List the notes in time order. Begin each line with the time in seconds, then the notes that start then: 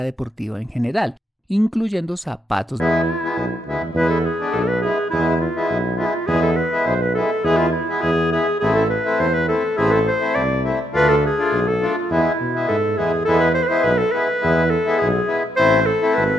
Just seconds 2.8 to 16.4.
2.80 E2 G#3 B3 E4
3.24 G#3 B3 E4
3.37 B1
3.66 D2 G#3 B3 E4
3.81 E2
3.95 E2 G#3 B3 E4 B4
4.10 A4
4.25 G#4
4.41 G#3 B3 D4
4.53 B1 G#4 A4
4.61 A4
4.68 B4
4.81 G#3 B3 E4 G#4
5.10 E2 G#3 B3 E4
5.41 F4
5.56 G#3 B3 E4
5.67 B1 E4
5.97 G#3 B3 E4 F4
6.05 E4
6.12 F4
6.27 E2 G#3 B3 E4 G#4
6.42 A4
6.56 B4
6.72 G#3 B3 E4
6.86 B1 C5
7.01 B4
7.15 G#3 B3 E4 A4
7.44 E2 G#3 B3 E4 G#4
7.57 F4
7.72 E4
7.89 G#3 B3 E4
8.02 E2 G#4
8.32 G#3 B3 E4 G#4
8.60 A1 A3 C4 E4 G#4
8.75 A4
8.90 B4
9.05 A3 C4 E4
9.20 E2 C5
9.33 B4
9.48 A3 C4 E4 A4
9.77 A1 A3 C4 E4 G#4
9.90 A4 B4
10.07 C5
10.21 A3 C4 E4
10.35 C2 D5
10.64 A3 C4 E4
10.93 D2 A3 D4 F4 B4
11.09 A4
11.26 G#4
11.39 A3 D4 F4
11.52 B1
11.68 A4
11.81 A3 D4 F4
11.95 F4
12.11 E2 G#3 B3 E4
12.40 B2
12.55 G#3 B3 E4
12.68 G#2 A4
12.97 E2 G#3 B3 E4 G#4
13.25 E2 G#3 B3 E4 A4
13.40 B4
13.54 C5
13.62 B4
13.68 G#3 B3 E4 C5
13.83 B1 B4
13.98 A4
14.12 G#3 B3 E4 B4
14.41 E2 G#3 B3 E4
14.70 A4
14.86 G#3 B3 E4
14.99 B1 G#4
15.28 G#3 B3 E4
15.56 A1 A3 C4 E4 C5
15.86 A4
16.02 A3 C4 E4
16.14 G#1 B4